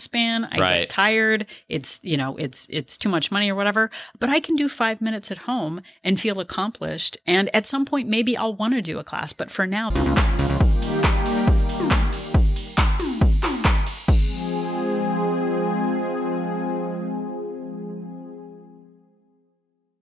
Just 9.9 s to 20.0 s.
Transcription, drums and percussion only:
9.95 open hi-hat loud
9.95 mid tom medium
9.95 ride medium
10.06 closed hi-hat medium
10.17 kick loud
10.17 clap loud
10.17 closed hi-hat medium
10.28 closed hi-hat medium
10.39 open hi-hat loud
10.39 ride medium
10.50 closed hi-hat medium
10.60 kick loud
10.60 closed hi-hat medium
10.71 closed hi-hat medium
10.82 open hi-hat loud
10.82 ride medium
10.93 closed hi-hat medium
11.04 kick loud
11.04 clap loud
11.04 closed hi-hat medium
11.15 closed hi-hat medium
11.26 open hi-hat loud
11.26 ride medium
11.37 closed hi-hat medium
11.47 kick loud
11.47 closed hi-hat medium
11.58 closed hi-hat medium
11.69 open hi-hat loud
11.69 ride medium
11.80 closed hi-hat medium
11.80 mid tom medium
11.91 kick loud
11.91 clap loud
11.91 closed hi-hat medium
12.02 closed hi-hat medium
12.13 open hi-hat loud
12.13 ride medium
12.24 closed hi-hat medium
12.34 kick loud
12.34 closed hi-hat medium
12.45 closed hi-hat medium
12.56 open hi-hat loud
12.56 ride medium
12.67 closed hi-hat medium
12.78 kick loud
12.78 clap loud
12.78 closed hi-hat medium
12.89 closed hi-hat medium
13.00 open hi-hat loud
13.00 mid tom medium
13.00 ride medium
13.10 closed hi-hat medium
13.21 kick loud
13.21 closed hi-hat medium
13.32 closed hi-hat medium
13.43 clap medium
13.43 open hi-hat loud
13.43 mid tom medium
13.43 ride medium
13.54 closed hi-hat medium
13.65 kick loud
13.65 clap loud
13.65 closed hi-hat medium
13.76 closed hi-hat medium
13.87 open hi-hat loud
13.87 ride medium
13.97 open hi-hat medium
14.08 kick loud
14.08 crash medium

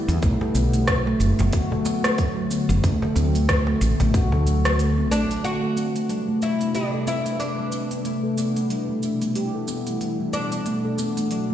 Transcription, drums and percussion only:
0.09 open hi-hat soft
0.09 shaker soft
0.22 kick loud
0.22 open hi-hat medium
0.22 shaker soft
0.41 cajon bass medium
0.55 cajon slap medium
0.55 open hi-hat soft
0.55 shaker medium
0.74 open hi-hat soft
0.74 shaker soft
0.88 kick loud
0.88 cross-stick medium
0.88 open hi-hat medium
0.88 shaker soft
1.07 cajon slap medium
1.20 shaker medium
1.39 cajon bass medium
1.39 open hi-hat soft
1.39 shaker soft
1.53 kick loud
1.53 open hi-hat medium
1.53 shaker soft
1.72 cajon bass medium
1.85 cajon slap medium
1.85 open hi-hat soft
1.85 shaker medium
2.04 cross-stick medium
2.04 open hi-hat soft
2.04 shaker soft
2.18 kick loud
2.18 open hi-hat soft
2.18 shaker soft
2.51 shaker medium
2.70 open hi-hat soft
2.70 shaker soft
2.84 kick loud
2.84 open hi-hat medium
2.84 shaker soft
3.02 cajon bass medium
3.02 cajon slap medium
3.16 cajon slap medium
3.16 open hi-hat soft
3.16 shaker medium
3.35 open hi-hat soft
3.35 shaker soft
3.49 kick loud
3.49 cross-stick medium
3.49 open hi-hat medium
3.49 shaker soft
3.67 cajon slap medium
3.81 open hi-hat soft
3.81 shaker medium
4.00 cajon bass medium
4.00 open hi-hat soft
4.00 shaker soft
4.14 kick loud
4.14 open hi-hat medium
4.14 shaker soft
4.32 cajon bass medium
4.47 open hi-hat soft
4.47 shaker medium
4.65 cross-stick medium
4.65 open hi-hat soft
4.65 shaker soft
4.79 open hi-hat medium
4.79 shaker soft
5.12 shaker medium
5.31 open hi-hat soft
5.31 shaker soft
5.45 open hi-hat soft
5.45 shaker soft
5.77 open hi-hat soft
5.77 shaker medium
5.96 open hi-hat soft
5.96 shaker soft
6.09 open hi-hat soft
6.09 shaker soft
6.42 shaker medium
6.61 open hi-hat soft
6.61 shaker soft
6.75 open hi-hat medium
6.75 shaker soft
7.07 open hi-hat soft
7.07 shaker medium
7.26 open hi-hat soft
7.26 shaker soft
7.40 open hi-hat soft
7.40 shaker soft
7.72 shaker medium
7.91 open hi-hat soft
7.91 shaker soft
8.05 open hi-hat soft
8.05 shaker soft
8.38 open hi-hat soft
8.38 shaker medium
8.56 open hi-hat soft
8.56 shaker soft
8.70 open hi-hat soft
8.70 shaker soft
9.03 shaker medium
9.22 open hi-hat soft
9.22 shaker soft
9.35 open hi-hat medium
9.35 shaker soft
9.68 open hi-hat soft
9.68 shaker medium
9.87 open hi-hat soft
9.87 shaker soft
10.01 open hi-hat soft
10.01 shaker soft
10.33 shaker medium
10.52 open hi-hat soft
10.52 shaker soft
10.66 open hi-hat soft
10.66 shaker soft
10.98 open hi-hat soft
10.98 shaker medium
11.17 open hi-hat soft
11.17 shaker soft
11.31 open hi-hat soft
11.31 shaker soft

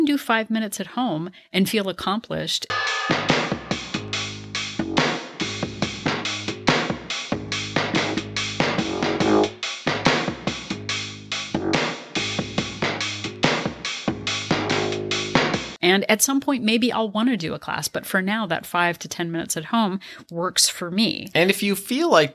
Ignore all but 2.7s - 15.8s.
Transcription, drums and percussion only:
2.87 open hi-hat medium
3.11 snare medium
3.29 snare loud
3.29 open hi-hat medium
3.52 kick medium
3.71 kick medium
3.71 open hi-hat medium
3.94 closed hi-hat soft
4.13 open hi-hat medium
4.55 open hi-hat medium
4.97 snare loud
4.97 open hi-hat medium
5.40 open hi-hat medium
5.63 kick medium
5.82 kick loud
5.82 open hi-hat medium
6.06 snare soft
6.25 open hi-hat medium
6.48 closed hi-hat soft
6.67 snare loud
6.67 open hi-hat medium
6.90 kick medium
7.10 open hi-hat medium
7.32 kick medium
7.52 open hi-hat medium
7.76 snare medium
7.95 snare soft
7.95 open hi-hat medium
8.18 closed hi-hat soft
8.36 open hi-hat medium
8.60 snare loud
8.78 kick medium
8.78 open hi-hat medium
9.03 snare soft
9.20 kick loud
9.20 open hi-hat medium
9.43 closed hi-hat soft
9.63 open hi-hat medium
9.87 snare soft
10.05 snare loud
10.05 open hi-hat medium
10.28 kick medium
10.47 kick medium
10.47 open hi-hat medium
10.70 closed hi-hat soft
10.89 open hi-hat medium
11.32 open hi-hat medium
11.73 snare loud
11.73 open hi-hat medium
12.15 open hi-hat medium
12.39 kick medium
12.58 kick loud
12.58 open hi-hat medium
12.82 snare soft
13.01 open hi-hat medium
13.24 closed hi-hat soft
13.43 snare loud
13.43 open hi-hat medium
13.65 kick medium
13.85 open hi-hat medium
14.08 kick loud
14.27 open hi-hat medium
14.51 snare medium
14.70 snare soft
14.70 open hi-hat medium
14.92 closed hi-hat soft
15.11 open hi-hat loud
15.35 snare loud
15.54 kick loud
15.54 open hi-hat medium

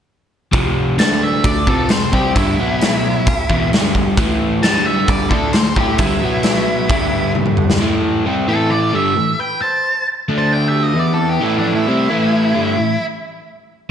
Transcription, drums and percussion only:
0.53 kick medium
0.53 open hi-hat soft
0.99 snare medium
0.99 open hi-hat soft
1.44 kick medium
1.44 open hi-hat soft
1.67 kick medium
1.89 snare medium
1.89 open hi-hat soft
2.13 kick medium
2.36 kick medium
2.36 open hi-hat soft
2.81 snare loud
2.81 open hi-hat soft
3.27 kick loud
3.27 open hi-hat soft
3.50 kick medium
3.73 snare medium
3.73 open hi-hat soft
3.95 kick medium
4.17 kick medium
4.17 open hi-hat soft
4.63 snare loud
4.63 open hi-hat soft
5.08 kick loud
5.08 open hi-hat soft
5.31 kick medium
5.53 snare medium
5.53 open hi-hat soft
5.76 kick medium
5.98 kick medium
5.98 open hi-hat soft
6.43 snare medium
6.43 open hi-hat soft
6.89 kick loud
6.89 open hi-hat soft
7.35 high tom soft
7.46 mid tom soft
7.57 mid tom medium
7.70 snare medium

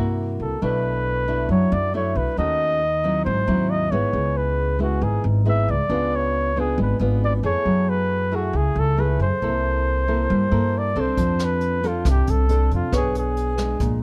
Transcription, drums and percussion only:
11.17 kick medium
11.17 closed hi-hat medium
11.39 cross-stick medium
11.39 closed hi-hat soft
11.61 closed hi-hat soft
11.83 closed hi-hat soft
12.05 kick medium
12.05 cross-stick soft
12.05 closed hi-hat medium
12.27 closed hi-hat soft
12.49 closed hi-hat soft
12.71 closed hi-hat soft
12.93 kick soft
12.93 cross-stick medium
12.93 closed hi-hat soft
13.15 closed hi-hat soft
13.37 closed hi-hat soft
13.58 cross-stick soft
13.58 closed hi-hat soft
13.80 kick medium
13.80 closed hi-hat medium

